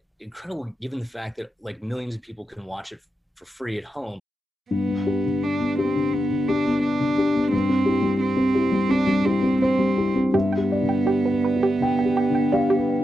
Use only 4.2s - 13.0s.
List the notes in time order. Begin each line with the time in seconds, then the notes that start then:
4.71 G2 B3
4.88 B3
5.06 D4 G4
5.26 D3
5.43 D4
5.60 B3
5.78 C4 D4 G4
5.95 D3
6.13 B3
6.31 D3
6.48 D4 G4
6.66 B3
6.83 D4
7.01 D3
7.18 D4 G4
7.35 B3
7.52 G2 C4
7.69 C4
7.85 E4 G4
8.02 G3
8.21 C4
8.37 C4
8.55 E4 G4
8.72 G3
8.89 C4 D4
9.07 G3
9.25 C4 E4 G4
9.43 C4
9.62 C4 C5
9.78 G3
9.97 E4 G4
10.15 C4
10.33 G2 B3 G4 E5
10.53 G5
10.57 G4
10.72 D5
10.82 D3
10.89 G5
11.06 G4
11.26 B4
11.31 B4
11.44 B4
11.56 D4
11.63 G4
11.80 D3 G5
11.99 G5
12.05 G4
12.17 G4
12.30 D3
12.35 G5
12.52 G4 D5 F5
12.70 G4
12.77 B4
13.00 D4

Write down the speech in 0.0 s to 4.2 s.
incredible given the fact that like millions of people can watch it for free at home.